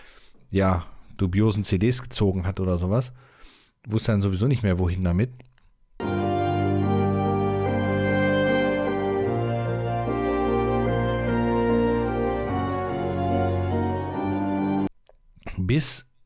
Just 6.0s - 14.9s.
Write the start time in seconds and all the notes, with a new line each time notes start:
Already playing: A#3 A#4
6.00 G1 G2 A#3 F4 A#4 F5 G5
6.20 G3 G4 D5
6.40 A#3 G4 A#4 G5
6.45 D3
6.60 G3 G4 D5
6.80 A#3 G4 A#4 G5
6.84 D4 G4
7.01 G3 G4 D5
7.20 A#3 G4 G5
7.24 A#3 A#4
7.42 G3 G4 D5
7.63 D3 A#3 A#4 C5 G5 C6
7.67 G2
7.86 G3 G4 D5
8.06 D3 A#3 G4 A#4 G5
8.26 G3 G4 D5
8.45 A#3 D4 G4 A#4 G5
8.66 G3 G4 D5
8.86 A#3 G4 A#4 G5
9.04 G3 G4 D5
9.24 A#1 A#2 A#3 F4 A#4 C5 F5
9.46 C4 C5 D5
9.65 F3 A#3 A#4 C5
9.85 C4 C5 D5
10.04 A#3 D4 G4 A#4 C5 G5
10.26 C4 C5 D5
10.44 A#3 A#4 C5
10.66 C4 C5 D5
10.85 A#2 F3 A#3 A#4 C5 C6
11.06 C4 C5 D5
11.26 F3 A#3 A#4 C5 A#5
11.47 C4 C5 D5
11.66 A#3 D4 A#4 C5
11.87 C4 C5 D5
12.06 A#3 G4 A#4 C5 G5
12.27 C4 C5 D5
12.46 F#1 F#2 A#3 F#4 A#4 F#5
12.67 C#4 F#4 C#5
12.87 C#3 A#3 F4 A#4 C#5 F5 F#5
13.07 C#4 F#4 C#5
13.28 A#3 C#4 A#4 C#5 F#5
13.49 C#4 F#4 C#5
13.70 A#3 D#4 A#4 C#5 D#5 F#5
13.91 C#4 F#4 C#5
14.12 G1 G2 D4 G4 D5 G5
14.33 B3 F4 F5
14.56 D3 D4 G4 B4 G5
14.78 B3 F4 F5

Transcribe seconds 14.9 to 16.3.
bis